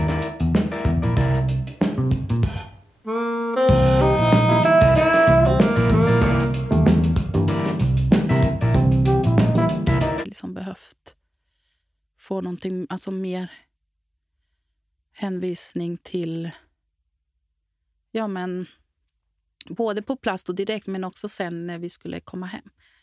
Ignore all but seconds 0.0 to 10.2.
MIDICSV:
0, 0, Header, 1, 8, 480
1, 0, Start_track
1, 0, Tempo, 630915
1, 892, Time_signature, 4, 2, 24, 8
1, 7797, End_track
2, 0, Start_track
2, 0, Title_t, "Clean electric guitar"
2, 0, Program_c, 0, 27
2, 64, Note_on_c, 0, 74, 78
2, 67, Note_on_c, 0, 70, 75
2, 72, Note_on_c, 0, 64, 64
2, 200, Note_off_c, 0, 74, 0
2, 202, Note_off_c, 0, 70, 0
2, 205, Note_off_c, 0, 64, 0
2, 545, Note_on_c, 0, 74, 85
2, 547, Note_on_c, 0, 70, 68
2, 551, Note_on_c, 0, 64, 65
2, 682, Note_off_c, 0, 74, 0
2, 683, Note_off_c, 0, 70, 0
2, 685, Note_off_c, 0, 64, 0
2, 778, Note_on_c, 0, 74, 55
2, 782, Note_on_c, 0, 70, 53
2, 791, Note_on_c, 0, 64, 50
2, 878, Note_off_c, 0, 64, 0
2, 883, Note_off_c, 0, 70, 0
2, 884, Note_off_c, 0, 74, 0
2, 887, Note_on_c, 0, 64, 75
2, 892, Note_on_c, 0, 70, 80
2, 895, Note_on_c, 0, 74, 94
2, 1048, Note_off_c, 0, 64, 0
2, 1051, Note_off_c, 0, 70, 0
2, 1052, Note_off_c, 0, 74, 0
2, 3659, Note_on_c, 0, 76, 109
2, 3664, Note_on_c, 0, 70, 80
2, 3668, Note_on_c, 0, 64, 75
2, 3759, Note_off_c, 0, 64, 0
2, 3764, Note_off_c, 0, 70, 0
2, 3768, Note_on_c, 0, 64, 66
2, 3773, Note_off_c, 0, 76, 0
2, 3773, Note_on_c, 0, 70, 68
2, 3776, Note_on_c, 0, 74, 68
2, 3896, Note_off_c, 0, 74, 0
2, 3900, Note_off_c, 0, 64, 0
2, 3900, Note_off_c, 0, 70, 0
2, 3905, Note_on_c, 0, 74, 95
2, 3909, Note_on_c, 0, 64, 76
2, 3909, Note_on_c, 0, 70, 84
2, 4043, Note_off_c, 0, 74, 0
2, 4045, Note_off_c, 0, 64, 0
2, 4045, Note_off_c, 0, 70, 0
2, 4378, Note_on_c, 0, 74, 80
2, 4383, Note_on_c, 0, 70, 81
2, 4387, Note_on_c, 0, 64, 72
2, 4520, Note_off_c, 0, 74, 0
2, 4522, Note_off_c, 0, 70, 0
2, 4524, Note_off_c, 0, 64, 0
2, 4618, Note_on_c, 0, 74, 66
2, 4625, Note_on_c, 0, 70, 61
2, 4631, Note_on_c, 0, 64, 54
2, 4718, Note_off_c, 0, 64, 0
2, 4724, Note_off_c, 0, 70, 0
2, 4725, Note_off_c, 0, 74, 0
2, 4727, Note_on_c, 0, 64, 98
2, 4733, Note_on_c, 0, 70, 101
2, 4734, Note_on_c, 0, 74, 106
2, 4893, Note_off_c, 0, 64, 0
2, 4896, Note_off_c, 0, 70, 0
2, 4897, Note_off_c, 0, 74, 0
2, 5690, Note_on_c, 0, 64, 94
2, 5694, Note_on_c, 0, 70, 93
2, 5699, Note_on_c, 0, 74, 109
2, 5850, Note_off_c, 0, 64, 0
2, 5852, Note_off_c, 0, 70, 0
2, 5854, Note_off_c, 0, 74, 0
2, 6308, Note_on_c, 0, 76, 92
2, 6313, Note_on_c, 0, 70, 78
2, 6319, Note_on_c, 0, 64, 61
2, 6443, Note_off_c, 0, 76, 0
2, 6446, Note_off_c, 0, 70, 0
2, 6449, Note_off_c, 0, 64, 0
2, 6552, Note_on_c, 0, 74, 59
2, 6559, Note_on_c, 0, 70, 63
2, 6560, Note_on_c, 0, 64, 58
2, 6651, Note_off_c, 0, 74, 0
2, 6654, Note_off_c, 0, 64, 0
2, 6654, Note_off_c, 0, 70, 0
2, 7513, Note_on_c, 0, 76, 94
2, 7516, Note_on_c, 0, 70, 84
2, 7524, Note_on_c, 0, 64, 78
2, 7602, Note_off_c, 0, 64, 0
2, 7603, Note_off_c, 0, 70, 0
2, 7611, Note_on_c, 0, 64, 63
2, 7612, Note_on_c, 0, 70, 62
2, 7613, Note_off_c, 0, 76, 0
2, 7616, Note_on_c, 0, 74, 68
2, 7738, Note_off_c, 0, 74, 0
2, 7739, Note_off_c, 0, 64, 0
2, 7740, Note_off_c, 0, 70, 0
2, 7747, Note_on_c, 0, 74, 87
2, 7754, Note_on_c, 0, 70, 96
2, 7758, Note_on_c, 0, 64, 80
2, 7797, Note_off_c, 0, 64, 0
2, 7797, Note_off_c, 0, 70, 0
2, 7797, Note_off_c, 0, 74, 0
2, 7797, End_track
3, 0, Start_track
3, 0, Title_t, "Trombone"
3, 0, Program_c, 1, 57
3, 3043, Note_on_c, 1, 67, 106
3, 3155, Note_off_c, 1, 67, 0
3, 3176, Note_on_c, 1, 64, 83
3, 3286, Note_on_c, 1, 63, 89
3, 3298, Note_off_c, 1, 64, 0
3, 3397, Note_off_c, 1, 63, 0
3, 3415, Note_on_c, 1, 64, 111
3, 3483, Note_off_c, 1, 64, 0
3, 3658, Note_on_c, 1, 64, 111
3, 3747, Note_off_c, 1, 64, 0
3, 3769, Note_on_c, 1, 63, 93
3, 3851, Note_off_c, 1, 63, 0
3, 4016, Note_on_c, 1, 64, 113
3, 4208, Note_off_c, 1, 64, 0
3, 6891, Note_on_c, 1, 67, 100
3, 6999, Note_off_c, 1, 67, 0
3, 7033, Note_on_c, 1, 64, 88
3, 7153, Note_on_c, 1, 63, 85
3, 7164, Note_off_c, 1, 64, 0
3, 7252, Note_off_c, 1, 63, 0
3, 7285, Note_on_c, 1, 64, 116
3, 7343, Note_off_c, 1, 64, 0
3, 7513, Note_on_c, 1, 64, 118
3, 7594, Note_off_c, 1, 64, 0
3, 7617, Note_on_c, 1, 63, 87
3, 7695, Note_off_c, 1, 63, 0
3, 7797, End_track
4, 0, Start_track
4, 0, Title_t, "Tenor saxophone"
4, 0, Program_c, 2, 66
4, 2333, Note_on_c, 2, 58, 74
4, 2682, Note_off_c, 2, 58, 0
4, 2711, Note_on_c, 2, 60, 91
4, 3055, Note_on_c, 2, 63, 106
4, 3066, Note_off_c, 2, 60, 0
4, 3533, Note_off_c, 2, 63, 0
4, 3538, Note_on_c, 2, 64, 117
4, 3760, Note_off_c, 2, 64, 0
4, 3776, Note_on_c, 2, 64, 127
4, 4157, Note_on_c, 2, 60, 93
4, 4168, Note_off_c, 2, 64, 0
4, 4266, Note_on_c, 2, 58, 90
4, 4277, Note_off_c, 2, 60, 0
4, 4500, Note_off_c, 2, 58, 0
4, 4510, Note_on_c, 2, 58, 79
4, 4951, Note_off_c, 2, 58, 0
4, 7797, End_track
5, 0, Start_track
5, 0, Title_t, "Reed electric piano"
5, 0, Program_c, 3, 4
5, 2805, Note_on_c, 3, 52, 71
5, 2806, Note_on_c, 3, 50, 73
5, 2807, Note_on_c, 3, 55, 74
5, 2808, Note_on_c, 3, 58, 80
5, 3191, Note_off_c, 3, 50, 0
5, 3191, Note_off_c, 3, 52, 0
5, 3192, Note_off_c, 3, 55, 0
5, 3193, Note_off_c, 3, 58, 0
5, 3422, Note_on_c, 3, 55, 75
5, 3423, Note_on_c, 3, 50, 76
5, 3424, Note_on_c, 3, 51, 57
5, 3424, Note_on_c, 3, 58, 89
5, 3470, Note_off_c, 3, 51, 0
5, 3473, Note_on_c, 3, 52, 77
5, 3779, Note_off_c, 3, 55, 0
5, 3780, Note_off_c, 3, 50, 0
5, 3781, Note_off_c, 3, 58, 0
5, 3805, Note_off_c, 3, 52, 0
5, 4008, Note_on_c, 3, 50, 80
5, 4009, Note_on_c, 3, 52, 79
5, 4010, Note_on_c, 3, 55, 77
5, 4012, Note_on_c, 3, 58, 83
5, 4311, Note_off_c, 3, 50, 0
5, 4312, Note_off_c, 3, 52, 0
5, 4312, Note_off_c, 3, 55, 0
5, 4314, Note_off_c, 3, 58, 0
5, 4489, Note_on_c, 3, 50, 74
5, 4489, Note_on_c, 3, 52, 73
5, 4490, Note_on_c, 3, 55, 74
5, 4492, Note_on_c, 3, 58, 85
5, 4872, Note_off_c, 3, 50, 0
5, 4872, Note_off_c, 3, 52, 0
5, 4873, Note_off_c, 3, 55, 0
5, 4873, Note_off_c, 3, 58, 0
5, 5103, Note_on_c, 3, 52, 83
5, 5105, Note_on_c, 3, 50, 98
5, 5105, Note_on_c, 3, 55, 95
5, 5105, Note_on_c, 3, 57, 112
5, 5393, Note_off_c, 3, 50, 0
5, 5393, Note_off_c, 3, 52, 0
5, 5394, Note_off_c, 3, 55, 0
5, 5394, Note_off_c, 3, 57, 0
5, 5582, Note_on_c, 3, 50, 105
5, 5585, Note_on_c, 3, 58, 106
5, 5586, Note_on_c, 3, 52, 91
5, 5587, Note_on_c, 3, 55, 97
5, 5938, Note_off_c, 3, 50, 0
5, 5940, Note_off_c, 3, 52, 0
5, 5940, Note_off_c, 3, 55, 0
5, 5940, Note_off_c, 3, 58, 0
5, 6169, Note_on_c, 3, 50, 88
5, 6171, Note_on_c, 3, 55, 83
5, 6172, Note_on_c, 3, 52, 84
5, 6172, Note_on_c, 3, 58, 99
5, 6471, Note_off_c, 3, 50, 0
5, 6471, Note_off_c, 3, 55, 0
5, 6472, Note_off_c, 3, 52, 0
5, 6472, Note_off_c, 3, 58, 0
5, 6654, Note_on_c, 3, 50, 95
5, 6655, Note_on_c, 3, 52, 80
5, 6657, Note_on_c, 3, 55, 83
5, 6657, Note_on_c, 3, 60, 111
5, 7033, Note_off_c, 3, 50, 0
5, 7034, Note_off_c, 3, 52, 0
5, 7034, Note_off_c, 3, 55, 0
5, 7035, Note_off_c, 3, 60, 0
5, 7267, Note_on_c, 3, 50, 93
5, 7267, Note_on_c, 3, 52, 89
5, 7267, Note_on_c, 3, 55, 95
5, 7269, Note_on_c, 3, 58, 112
5, 7619, Note_off_c, 3, 50, 0
5, 7619, Note_off_c, 3, 52, 0
5, 7619, Note_off_c, 3, 55, 0
5, 7620, Note_off_c, 3, 58, 0
5, 7797, End_track
6, 0, Start_track
6, 0, Title_t, "Picked electric bass"
6, 0, Program_c, 4, 34
6, 0, Note_on_c, 4, 39, 81
6, 134, Note_off_c, 4, 39, 0
6, 308, Note_on_c, 4, 40, 79
6, 395, Note_off_c, 4, 40, 0
6, 650, Note_on_c, 4, 40, 75
6, 763, Note_off_c, 4, 40, 0
6, 792, Note_on_c, 4, 34, 79
6, 878, Note_off_c, 4, 34, 0
6, 889, Note_on_c, 4, 36, 97
6, 1203, Note_off_c, 4, 36, 0
6, 1504, Note_on_c, 4, 48, 91
6, 1594, Note_off_c, 4, 48, 0
6, 1750, Note_on_c, 4, 46, 79
6, 1837, Note_off_c, 4, 46, 0
6, 2810, Note_on_c, 4, 36, 116
6, 3124, Note_off_c, 4, 36, 0
6, 3184, Note_on_c, 4, 34, 82
6, 3274, Note_off_c, 4, 34, 0
6, 3294, Note_on_c, 4, 34, 94
6, 3494, Note_off_c, 4, 34, 0
6, 3665, Note_on_c, 4, 36, 89
6, 3755, Note_off_c, 4, 36, 0
6, 4014, Note_on_c, 4, 36, 102
6, 4214, Note_off_c, 4, 36, 0
6, 4389, Note_on_c, 4, 34, 102
6, 4477, Note_off_c, 4, 34, 0
6, 4484, Note_on_c, 4, 33, 82
6, 4600, Note_off_c, 4, 33, 0
6, 4629, Note_on_c, 4, 34, 77
6, 4734, Note_off_c, 4, 34, 0
6, 4734, Note_on_c, 4, 36, 116
6, 5045, Note_off_c, 4, 36, 0
6, 5113, Note_on_c, 4, 39, 95
6, 5199, Note_off_c, 4, 39, 0
6, 5217, Note_on_c, 4, 40, 95
6, 5415, Note_off_c, 4, 40, 0
6, 5590, Note_on_c, 4, 43, 89
6, 5677, Note_off_c, 4, 43, 0
6, 5939, Note_on_c, 4, 36, 103
6, 6136, Note_off_c, 4, 36, 0
6, 6319, Note_on_c, 4, 48, 111
6, 6401, Note_off_c, 4, 48, 0
6, 6559, Note_on_c, 4, 34, 89
6, 6641, Note_off_c, 4, 34, 0
6, 6652, Note_on_c, 4, 36, 119
6, 6963, Note_off_c, 4, 36, 0
6, 7041, Note_on_c, 4, 34, 94
6, 7122, Note_off_c, 4, 34, 0
6, 7141, Note_on_c, 4, 34, 100
6, 7336, Note_off_c, 4, 34, 0
6, 7509, Note_on_c, 4, 36, 94
6, 7595, Note_off_c, 4, 36, 0
6, 7797, End_track
7, 0, Start_track
7, 0, Title_t, "Muted picked electric bass strokes"
7, 1377, Note_on_c, 9, 29, 44
7, 1453, Note_off_c, 9, 29, 0
7, 7797, End_track
8, 0, Start_track
8, 0, Title_t, "Drums"
8, 62, Note_on_c, 9, 42, 34
8, 68, Note_on_c, 9, 38, 27
8, 138, Note_off_c, 9, 42, 0
8, 144, Note_off_c, 9, 38, 0
8, 167, Note_on_c, 9, 42, 67
8, 243, Note_off_c, 9, 42, 0
8, 302, Note_on_c, 9, 42, 54
8, 378, Note_off_c, 9, 42, 0
8, 416, Note_on_c, 9, 38, 102
8, 492, Note_off_c, 9, 38, 0
8, 544, Note_on_c, 9, 42, 33
8, 621, Note_off_c, 9, 42, 0
8, 647, Note_on_c, 9, 36, 84
8, 654, Note_on_c, 9, 42, 64
8, 723, Note_off_c, 9, 36, 0
8, 730, Note_off_c, 9, 42, 0
8, 787, Note_on_c, 9, 42, 41
8, 863, Note_off_c, 9, 42, 0
8, 889, Note_on_c, 9, 42, 75
8, 890, Note_on_c, 9, 36, 103
8, 965, Note_off_c, 9, 42, 0
8, 966, Note_off_c, 9, 36, 0
8, 1025, Note_on_c, 9, 42, 34
8, 1101, Note_off_c, 9, 42, 0
8, 1131, Note_on_c, 9, 42, 67
8, 1207, Note_off_c, 9, 42, 0
8, 1272, Note_on_c, 9, 42, 54
8, 1348, Note_off_c, 9, 42, 0
8, 1381, Note_on_c, 9, 38, 119
8, 1457, Note_off_c, 9, 38, 0
8, 1608, Note_on_c, 9, 36, 84
8, 1611, Note_on_c, 9, 42, 72
8, 1684, Note_off_c, 9, 36, 0
8, 1687, Note_off_c, 9, 42, 0
8, 1744, Note_on_c, 9, 42, 60
8, 1821, Note_off_c, 9, 42, 0
8, 1849, Note_on_c, 9, 36, 98
8, 1853, Note_on_c, 9, 49, 75
8, 1925, Note_off_c, 9, 36, 0
8, 1929, Note_off_c, 9, 49, 0
8, 2805, Note_on_c, 9, 49, 92
8, 2806, Note_on_c, 9, 36, 116
8, 2881, Note_off_c, 9, 49, 0
8, 2882, Note_off_c, 9, 36, 0
8, 2936, Note_on_c, 9, 42, 55
8, 3013, Note_off_c, 9, 42, 0
8, 3041, Note_on_c, 9, 42, 79
8, 3117, Note_off_c, 9, 42, 0
8, 3183, Note_on_c, 9, 42, 64
8, 3259, Note_off_c, 9, 42, 0
8, 3291, Note_on_c, 9, 38, 127
8, 3367, Note_off_c, 9, 38, 0
8, 3422, Note_on_c, 9, 42, 52
8, 3498, Note_off_c, 9, 42, 0
8, 3525, Note_on_c, 9, 42, 80
8, 3601, Note_off_c, 9, 42, 0
8, 3657, Note_on_c, 9, 42, 59
8, 3665, Note_on_c, 9, 36, 107
8, 3733, Note_off_c, 9, 42, 0
8, 3741, Note_off_c, 9, 36, 0
8, 3768, Note_on_c, 9, 42, 91
8, 3844, Note_off_c, 9, 42, 0
8, 3905, Note_on_c, 9, 42, 50
8, 3910, Note_on_c, 9, 38, 34
8, 3981, Note_off_c, 9, 42, 0
8, 3986, Note_off_c, 9, 38, 0
8, 4011, Note_on_c, 9, 42, 72
8, 4087, Note_off_c, 9, 42, 0
8, 4146, Note_on_c, 9, 42, 60
8, 4222, Note_off_c, 9, 42, 0
8, 4259, Note_on_c, 9, 38, 113
8, 4335, Note_off_c, 9, 38, 0
8, 4386, Note_on_c, 9, 42, 52
8, 4462, Note_off_c, 9, 42, 0
8, 4486, Note_on_c, 9, 36, 88
8, 4493, Note_on_c, 9, 42, 78
8, 4562, Note_off_c, 9, 36, 0
8, 4569, Note_off_c, 9, 42, 0
8, 4631, Note_on_c, 9, 42, 45
8, 4707, Note_off_c, 9, 42, 0
8, 4731, Note_on_c, 9, 36, 117
8, 4732, Note_on_c, 9, 42, 96
8, 4807, Note_off_c, 9, 36, 0
8, 4808, Note_off_c, 9, 42, 0
8, 4870, Note_on_c, 9, 42, 53
8, 4946, Note_off_c, 9, 42, 0
8, 4976, Note_on_c, 9, 42, 71
8, 5052, Note_off_c, 9, 42, 0
8, 5113, Note_on_c, 9, 42, 55
8, 5189, Note_off_c, 9, 42, 0
8, 5223, Note_on_c, 9, 38, 127
8, 5299, Note_off_c, 9, 38, 0
8, 5354, Note_on_c, 9, 42, 62
8, 5430, Note_off_c, 9, 42, 0
8, 5450, Note_on_c, 9, 36, 99
8, 5454, Note_on_c, 9, 42, 82
8, 5526, Note_off_c, 9, 36, 0
8, 5530, Note_off_c, 9, 42, 0
8, 5582, Note_on_c, 9, 42, 58
8, 5658, Note_off_c, 9, 42, 0
8, 5689, Note_on_c, 9, 42, 95
8, 5765, Note_off_c, 9, 42, 0
8, 5823, Note_on_c, 9, 42, 48
8, 5829, Note_on_c, 9, 38, 36
8, 5899, Note_off_c, 9, 42, 0
8, 5905, Note_off_c, 9, 38, 0
8, 5930, Note_on_c, 9, 42, 74
8, 6006, Note_off_c, 9, 42, 0
8, 6062, Note_on_c, 9, 42, 61
8, 6138, Note_off_c, 9, 42, 0
8, 6177, Note_on_c, 9, 38, 125
8, 6253, Note_off_c, 9, 38, 0
8, 6308, Note_on_c, 9, 42, 53
8, 6384, Note_off_c, 9, 42, 0
8, 6410, Note_on_c, 9, 36, 98
8, 6416, Note_on_c, 9, 42, 66
8, 6486, Note_off_c, 9, 36, 0
8, 6492, Note_off_c, 9, 42, 0
8, 6549, Note_on_c, 9, 42, 42
8, 6625, Note_off_c, 9, 42, 0
8, 6653, Note_on_c, 9, 36, 115
8, 6653, Note_on_c, 9, 42, 90
8, 6729, Note_off_c, 9, 36, 0
8, 6729, Note_off_c, 9, 42, 0
8, 6783, Note_on_c, 9, 42, 54
8, 6859, Note_off_c, 9, 42, 0
8, 6888, Note_on_c, 9, 42, 81
8, 6964, Note_off_c, 9, 42, 0
8, 7025, Note_on_c, 9, 42, 64
8, 7101, Note_off_c, 9, 42, 0
8, 7135, Note_on_c, 9, 38, 127
8, 7211, Note_off_c, 9, 38, 0
8, 7266, Note_on_c, 9, 42, 53
8, 7342, Note_off_c, 9, 42, 0
8, 7372, Note_on_c, 9, 42, 72
8, 7448, Note_off_c, 9, 42, 0
8, 7505, Note_on_c, 9, 42, 67
8, 7511, Note_on_c, 9, 36, 112
8, 7581, Note_off_c, 9, 42, 0
8, 7587, Note_off_c, 9, 36, 0
8, 7616, Note_on_c, 9, 42, 96
8, 7692, Note_off_c, 9, 42, 0
8, 7744, Note_on_c, 9, 42, 50
8, 7797, Note_off_c, 9, 42, 0
8, 7797, End_track
0, 0, End_of_file